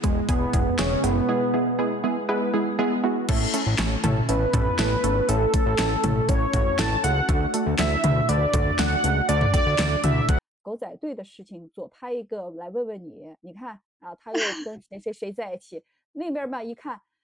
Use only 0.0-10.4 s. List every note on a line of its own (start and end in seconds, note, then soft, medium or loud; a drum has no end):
0.04 0.21 E1 loud
0.04 0.22 G#3 medium
0.04 0.27 G#3 medium
0.04 0.22 B3 medium
0.04 0.22 E4 medium
0.04 0.22 G#4 medium
0.04 kick loud
0.04 closed hi-hat medium
0.29 0.46 E1 loud
0.29 0.47 G#3 loud
0.29 0.75 B3 loud
0.29 0.47 B3 loud
0.29 0.47 E4 medium
0.29 0.47 G#4 loud
0.29 kick loud
0.29 closed hi-hat medium
0.53 0.71 E1 loud
0.53 0.72 G#3 medium
0.53 0.72 B3 medium
0.53 0.72 E4 medium
0.53 0.72 G#4 medium
0.53 kick medium
0.53 closed hi-hat medium
0.53 mid tom medium
0.79 0.96 E1 loud
0.79 0.97 G#3 loud
0.79 0.97 B3 medium
0.79 1.05 C#4 loud
0.79 0.97 E4 medium
0.79 0.97 G#4 loud
0.79 snare loud
0.79 closed hi-hat medium
1.04 1.21 F#1 medium
1.04 1.22 G#3 medium
1.04 2.04 B3 loud
1.04 1.22 B3 medium
1.04 1.22 E4 medium
1.04 1.22 G#4 medium
1.04 closed hi-hat medium
1.04 cowbell medium
1.29 1.47 G#3 loud
1.29 1.47 B3 medium
1.29 1.47 E4 medium
1.29 1.47 G#4 loud
1.54 1.72 G#3 medium
1.54 1.72 B3 medium
1.54 1.72 E4 medium
1.54 1.72 G#4 medium
1.79 1.97 G#3 loud
1.79 1.97 B3 medium
1.79 1.97 E4 medium
1.79 1.97 G#4 loud
2.04 2.22 G#3 medium
2.04 2.22 B3 medium
2.04 2.22 E4 medium
2.04 2.22 G#4 loud
2.29 2.47 G#3 loud
2.29 2.47 B3 loud
2.29 2.47 E4 loud
2.29 2.47 B4 loud
2.54 2.72 G#3 medium
2.54 2.72 B3 medium
2.54 2.72 E4 medium
2.54 2.72 G#4 loud
2.79 2.97 G#3 loud
2.79 2.97 B3 loud
2.79 2.97 E4 loud
2.79 2.97 G#4 loud
3.04 3.22 G#3 medium
3.04 3.22 B3 medium
3.04 3.22 E4 medium
3.04 3.22 F#4 loud
3.29 3.46 A1 loud
3.29 3.47 A3 loud
3.29 3.47 C#4 loud
3.29 3.47 E4 loud
3.29 3.47 A4 loud
3.29 kick loud
3.29 closed hi-hat medium
3.29 crash loud
3.54 3.72 A3 medium
3.54 3.72 C#4 medium
3.54 3.72 E4 medium
3.54 3.72 A4 loud
3.54 closed hi-hat medium
3.66 3.75 A1 loud
3.79 3.96 A1 loud
3.79 3.97 A3 medium
3.79 3.97 C#4 medium
3.79 3.97 E4 medium
3.79 3.97 A4 loud
3.79 snare loud
3.79 closed hi-hat medium
4.04 4.21 A1 loud
4.04 4.22 A3 loud
4.04 4.22 C#4 loud
4.04 4.22 E4 loud
4.04 4.22 A4 loud
4.04 closed hi-hat medium
4.04 mid tom loud
4.29 4.46 A1 loud
4.29 4.47 A3 medium
4.29 4.47 C#4 medium
4.29 4.47 E4 medium
4.29 4.47 A4 medium
4.29 5.30 B4 loud
4.29 closed hi-hat medium
4.53 4.71 A1 loud
4.53 4.72 A3 loud
4.53 4.72 C#4 medium
4.53 4.72 E4 medium
4.53 4.72 A4 loud
4.53 kick medium
4.53 closed hi-hat medium
4.53 mid tom loud
4.78 4.96 A1 loud
4.78 4.97 A3 medium
4.78 4.97 C#4 medium
4.78 4.97 E4 medium
4.78 4.97 A4 medium
4.78 snare loud
4.78 closed hi-hat medium
5.03 5.21 G#1 medium
5.03 5.22 A3 medium
5.03 5.22 C#4 medium
5.03 5.22 E4 medium
5.03 5.22 A4 loud
5.03 closed hi-hat medium
5.28 5.46 A1 loud
5.28 5.47 A3 loud
5.28 5.47 C#4 medium
5.28 5.47 E4 medium
5.28 6.30 A4 loud
5.28 5.47 A4 loud
5.28 closed hi-hat medium
5.54 5.72 A3 medium
5.54 5.72 C#4 medium
5.54 5.72 E4 medium
5.54 5.72 A4 medium
5.54 kick loud
5.54 closed hi-hat medium
5.66 5.75 A1 loud
5.79 5.96 A1 loud
5.79 5.97 A3 medium
5.79 5.97 C#4 medium
5.79 5.97 E4 medium
5.79 5.97 A4 medium
5.79 snare loud
5.79 closed hi-hat medium
6.04 6.21 A1 loud
6.04 6.22 A3 loud
6.04 6.22 C#4 loud
6.04 6.22 E4 loud
6.04 6.22 A4 loud
6.04 closed hi-hat medium
6.04 mid tom loud
6.29 6.46 A1 loud
6.29 6.47 A3 medium
6.29 6.47 C#4 medium
6.29 6.47 E4 medium
6.29 6.47 A4 medium
6.29 6.80 C#5 loud
6.29 kick loud
6.29 closed hi-hat medium
6.53 6.71 A1 loud
6.53 6.72 A3 loud
6.53 6.72 C#4 medium
6.53 6.72 E4 medium
6.53 6.72 F#4 loud
6.53 kick medium
6.53 closed hi-hat medium
6.53 mid tom loud
6.79 6.96 A1 loud
6.79 6.97 A3 medium
6.79 6.97 C#4 medium
6.79 6.97 E4 medium
6.79 6.97 A4 medium
6.79 7.03 A5 loud
6.79 snare loud
6.79 closed hi-hat medium
7.04 7.21 C#2 medium
7.04 7.22 A3 medium
7.04 7.22 C#4 medium
7.04 7.22 E4 medium
7.04 7.22 A4 medium
7.04 7.50 F#5 loud
7.04 closed hi-hat medium
7.29 7.46 D2 loud
7.29 7.47 A3 loud
7.29 7.47 D4 medium
7.29 7.47 F#4 medium
7.29 7.47 A4 loud
7.29 kick loud
7.29 closed hi-hat medium
7.54 7.72 A3 medium
7.54 7.72 D4 medium
7.54 7.72 F#4 medium
7.54 7.72 A4 medium
7.54 closed hi-hat medium
7.66 7.75 D2 loud
7.79 7.96 D2 loud
7.79 7.97 A3 medium
7.79 7.97 D4 medium
7.79 7.97 F#4 medium
7.79 7.97 A4 medium
7.79 8.30 E5 loud
7.79 snare loud
7.79 closed hi-hat medium
8.04 8.21 D2 loud
8.04 8.22 A3 loud
8.04 8.22 D4 medium
8.04 8.22 F#4 medium
8.04 8.22 B4 loud
8.04 closed hi-hat medium
8.04 mid tom loud
8.29 8.46 D2 loud
8.29 8.47 A3 medium
8.29 8.47 D4 medium
8.29 8.47 F#4 medium
8.29 8.47 B4 medium
8.29 8.80 D5 loud
8.29 closed hi-hat medium
8.54 8.71 D2 loud
8.54 8.72 A3 loud
8.54 8.72 D4 medium
8.54 8.72 F#4 medium
8.54 8.72 A4 loud
8.54 kick medium
8.54 closed hi-hat medium
8.54 mid tom medium
8.79 8.96 D2 loud
8.79 8.97 A3 medium
8.79 8.97 D4 medium
8.79 8.97 F#4 medium
8.79 8.97 A4 medium
8.79 9.28 F#5 loud
8.79 snare loud
8.79 closed hi-hat medium
9.04 9.21 C#2 medium
9.04 9.22 A3 medium
9.04 9.22 D4 medium
9.04 9.22 F#4 medium
9.04 9.22 A4 medium
9.04 closed hi-hat medium
9.29 9.46 D2 loud
9.29 9.47 A3 loud
9.29 9.47 D4 medium
9.29 9.47 F#4 medium
9.29 9.47 A4 loud
9.29 9.52 D5 loud
9.29 closed hi-hat medium
9.41 mid tom loud
9.54 9.72 A3 medium
9.54 9.72 D4 medium
9.54 9.72 F#4 medium
9.54 9.72 A4 medium
9.54 10.00 D5 loud
9.54 kick loud
9.54 closed hi-hat medium
9.54 cowbell medium
9.66 9.75 D2 loud
9.79 9.96 D2 loud
9.79 9.97 A3 medium
9.79 9.97 D4 medium
9.79 9.97 F#4 medium
9.79 9.97 A4 medium
9.79 snare loud
9.79 closed hi-hat medium
10.04 10.21 D2 loud
10.04 10.22 A3 loud
10.04 10.22 D4 medium
10.04 10.22 F#4 medium
10.04 10.22 A4 loud
10.04 10.30 E5 loud
10.04 closed hi-hat medium
10.04 mid tom loud
10.29 10.39 D2 loud
10.29 10.39 A3 medium
10.29 10.39 D4 medium
10.29 10.39 F#4 medium
10.29 10.39 A4 medium
10.29 10.39 F#5 loud
10.29 kick loud
10.29 closed hi-hat medium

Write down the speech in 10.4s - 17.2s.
狗仔队的事情，左拍一个来问问你，你看啊，他又跟谁谁谁在一起？那边吧一看，